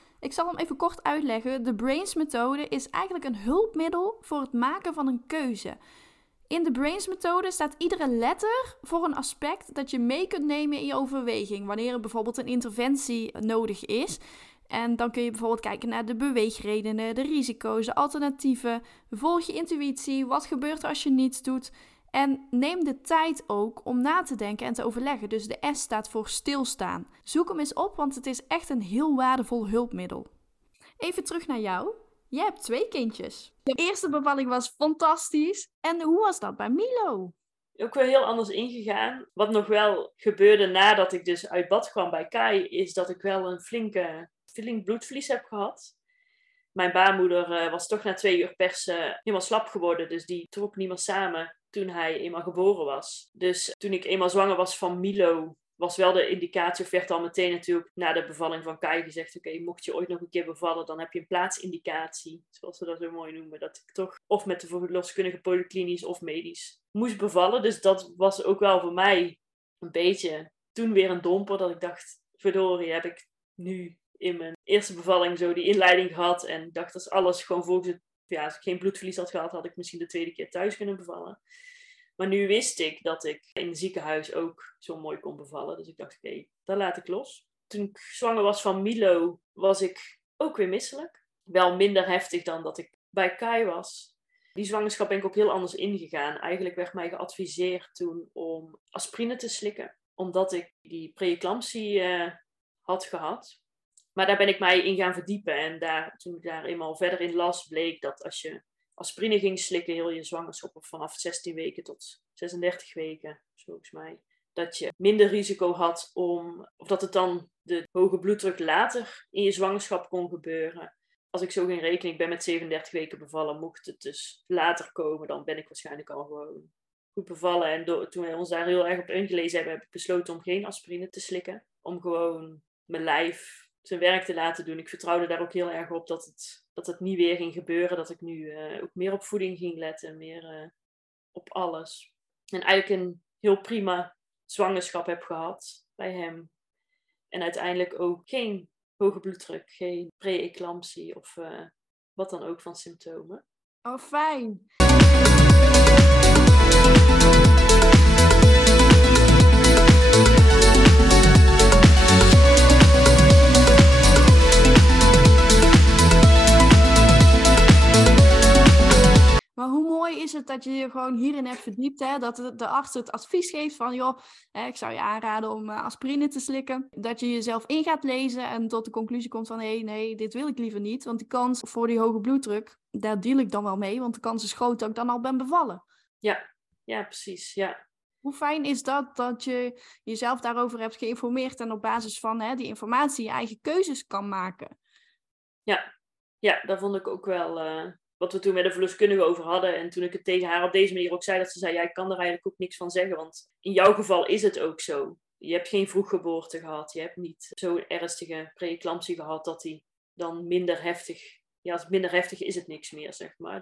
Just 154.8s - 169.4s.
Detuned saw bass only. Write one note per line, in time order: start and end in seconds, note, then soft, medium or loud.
154.89 154.98 B1 medium
155.14 155.22 B1 medium
155.25 155.35 B1 loud
155.38 155.47 B1 loud
155.62 155.71 B1 medium
155.74 155.84 B1 loud
155.87 155.96 A1 loud
156.11 156.20 B1 medium
156.23 156.32 F#1 loud
156.35 156.44 B1 medium
156.60 156.69 E1 medium
156.72 156.81 E1 loud
156.84 156.93 E1 medium
157.09 157.17 E1 medium
157.20 157.30 E1 loud
157.33 157.42 E1 loud
157.57 157.66 E1 medium
157.69 157.79 E1 loud
157.82 157.91 D1 medium
158.06 158.15 E1 medium
158.18 158.27 E2 loud
158.31 158.39 E1 medium
158.55 158.64 A1 medium
158.67 158.76 A1 loud
158.79 158.88 A1 medium
159.04 159.13 A1 medium
159.16 159.25 A1 loud
159.28 159.37 A1 medium
159.53 159.61 A1 medium
159.64 159.74 A1 loud
159.77 159.86 E1 medium
160.01 160.10 A1 medium
160.13 160.23 A2 loud
160.26 160.35 A1 medium
160.50 160.59 F#1 medium
160.62 160.71 F#1 loud
160.75 160.83 F#1 medium
160.99 161.08 F#1 medium
161.11 161.20 F#1 loud
161.23 161.32 F#1 loud
161.48 161.57 F#1 medium
161.59 161.69 F#1 loud
161.72 161.81 E1 medium
161.96 162.05 F#1 medium
162.08 162.18 F#2 loud
162.21 162.30 F#1 medium
162.45 162.54 B1 medium
162.57 162.66 B1 loud
162.70 162.78 B1 medium
162.94 163.03 B1 medium
163.06 163.15 B1 loud
163.18 163.27 B1 loud
163.43 163.52 B1 medium
163.55 163.64 B1 loud
163.67 163.76 A1 medium
163.92 164.00 B1 medium
164.03 164.13 F#1 loud
164.16 164.25 B1 medium
164.40 164.49 E1 medium
164.52 164.62 E1 loud
164.65 164.74 E1 medium
164.89 164.98 E1 medium
165.01 165.10 E1 loud
165.14 165.22 E1 loud
165.38 165.47 E1 medium
165.50 165.59 E1 loud
165.62 165.71 D1 loud
165.87 165.96 E1 medium
165.98 166.08 E2 loud
166.11 166.20 E1 loud
166.36 166.44 A1 medium
166.47 166.57 A1 loud
166.60 166.69 A1 medium
166.84 166.93 A1 medium
166.96 167.05 A1 loud
167.09 167.17 A1 medium
167.33 167.42 A1 medium
167.45 167.54 A1 loud
167.57 167.66 E1 medium
167.82 167.91 A1 medium
167.94 168.03 A2 loud
168.06 168.15 A1 loud
168.31 168.39 F#1 medium
168.42 168.52 F#1 loud
168.55 168.64 F#1 medium
168.79 168.88 F#1 medium
168.91 169.01 F#1 loud
169.04 169.13 F#1 medium
169.28 169.37 F#1 medium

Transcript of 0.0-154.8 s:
Ik zal hem even kort uitleggen. De Brains methode is eigenlijk een hulpmiddel voor het maken van een keuze. In de Brains methode staat iedere letter voor een aspect dat je mee kunt nemen in je overweging. Wanneer er bijvoorbeeld een interventie nodig is. En dan kun je bijvoorbeeld kijken naar de beweegredenen, de risico's, de alternatieven. Volg je intuïtie. Wat gebeurt er als je niets doet? En neem de tijd ook om na te denken en te overleggen. Dus de S staat voor stilstaan. Zoek hem eens op, want het is echt een heel waardevol hulpmiddel. Even terug naar jou. Je hebt twee kindjes. De eerste bevalling was fantastisch. En hoe was dat bij Milo? Ook weer heel anders ingegaan. Wat nog wel gebeurde nadat ik dus uit bad kwam bij Kai, is dat ik wel een flinke, flink bloedverlies heb gehad. Mijn baarmoeder uh, was toch na twee uur persen helemaal slap geworden, dus die trok niet meer samen toen hij eenmaal geboren was. Dus toen ik eenmaal zwanger was van Milo, was wel de indicatie, of werd al meteen natuurlijk na de bevalling van Kai gezegd: Oké, mocht je ooit nog een keer bevallen, dan heb je een plaatsindicatie, zoals ze dat zo mooi noemen. Dat ik toch of met de verloskundige polyklinisch of medisch moest bevallen. Dus dat was ook wel voor mij een beetje toen weer een domper, dat ik dacht: Verdorie, heb ik nu in mijn eerste bevalling zo die inleiding gehad. En dacht dat alles gewoon volgens het ja, als ik geen bloedverlies had gehad, had ik misschien de tweede keer thuis kunnen bevallen. Maar nu wist ik dat ik in het ziekenhuis ook zo mooi kon bevallen. Dus ik dacht, oké, okay, laat ik los. Toen ik zwanger was van Milo, was ik ook weer misselijk. Wel minder heftig dan dat ik bij Kai was. Die zwangerschap ben ik ook heel anders ingegaan. Eigenlijk werd mij geadviseerd toen om aspirine te slikken. Omdat ik die preeclampsie uh, had gehad. Maar daar ben ik mij in gaan verdiepen. En daar, toen ik daar eenmaal verder in las, bleek dat als je aspirine ging slikken, heel je zwangerschap vanaf 16 weken tot 36 weken, volgens mij, dat je minder risico had om, of dat het dan de hoge bloeddruk later in je zwangerschap kon gebeuren. Als ik zo ging rekenen, ik ben met 37 weken bevallen, mocht het dus later komen, dan ben ik waarschijnlijk al gewoon goed bevallen. En toen wij ons daar heel erg op ingelezen hebben, heb ik besloten om geen aspirine te slikken. Om gewoon mijn lijf zijn werk te laten doen. Ik vertrouwde daar ook heel erg op dat het, dat het niet weer ging gebeuren. Dat ik nu uh, ook meer op voeding ging letten, meer uh, op alles. En eigenlijk een heel prima zwangerschap heb gehad bij hem. En uiteindelijk ook geen hoge bloeddruk, geen pre-eclampsie of uh, wat dan ook van symptomen. Oh, fijn.